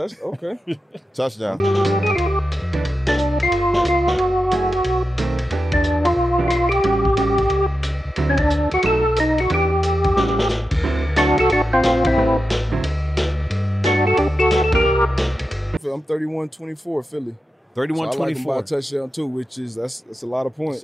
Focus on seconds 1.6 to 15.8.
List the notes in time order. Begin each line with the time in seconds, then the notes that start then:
Already playing: G2 G4
1.63 snare
1.74 snare
1.84 F3 B3 D4, hi-hat pedal, ride
2.03 G#4, ride
2.10 G4
2.15 D2 F4, ride
2.26 G4
2.52 hi-hat pedal, ride
2.62 F2
2.72 D2 E3 B3 D4, ride
2.84 C2, ride
3.07 D4, snare, ride
3.18 hi-hat pedal
3.40 F4, ride
3.51 G1, ride
3.73 snare
3.84 C#2, hi-hat pedal, ride
3.88 F4
4.07 F#4, snare
4.17 F#1, ride
4.51 F#3 A3 E4 G#4, hi-hat pedal, ride
4.72 ride
4.84 B1, ride
5.18 D#3 A3 C4, hi-hat pedal, ride
5.38 ride
5.50 E2 E3 B3 D4 G4, ride
5.72 D4, kick, ride
5.83 hi-hat pedal
6.05 F4, ride
6.17 B1
6.39 E3 B3 D4 G4
6.48 F4, hi-hat pedal, ride
6.69 G4, ride
6.84 A1 G3 C#4 F#4, ride
7.05 kick
7.17 G3 C#4 F#4, hi-hat pedal, ride
7.38 kick, ride
7.50 C#2, ride
7.83 hi-hat pedal, ride
8.04 C#2
8.16 D2 D3 F#3 C4 E4, ride
8.29 C#4
8.37 D4, kick, ride
8.50 hi-hat pedal
8.71 D2 F#4, ride
8.83 B1 F#3 A3 D#4 A4, ride
9.16 D#4, hi-hat pedal, ride
9.38 F#4, ride
9.50 E2 E3 B3 D4 G4, ride
9.54 G4
9.83 hi-hat pedal, ride
10.04 kick, ride
10.16 A1 G3 C#4 F#4, snare
10.27 snare
10.39 snare
10.49 snare, hi-hat pedal
10.71 D#2, kick, crash
10.83 D2 D3 F#3 C4 E4
11.16 D3 F#3 C4 D4 E4 F#4, snare, hi-hat pedal, ride
11.38 C2 F#4 A4, ride
11.50 A1 D4 F#4, ride
11.73 C4 F4
11.83 A#1, snare, hi-hat pedal, ride
12.05 C4 E4, kick, ride
12.17 A1 A3 C4 G4 B4
12.50 snare, hi-hat pedal, ride
12.72 D3 F#3 C4 E4
12.83 D2, ride
13.17 snare, hi-hat pedal, ride
13.50 G2, ride
13.84 D4 F#4, snare, hi-hat pedal, ride
14.07 F#4 A4
14.17 D2 D4 G4, ride
14.39 F#4 A4
14.51 snare, hi-hat pedal, ride
14.64 A4
14.72 E3 A#3 D4 G4 A#4, kick, ride
14.84 C2
15.17 snare, hi-hat pedal, ride
15.39 C2, ride
15.51 G1, ride
15.74 E3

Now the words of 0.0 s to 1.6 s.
Touch- okay, I'm, Touchdown.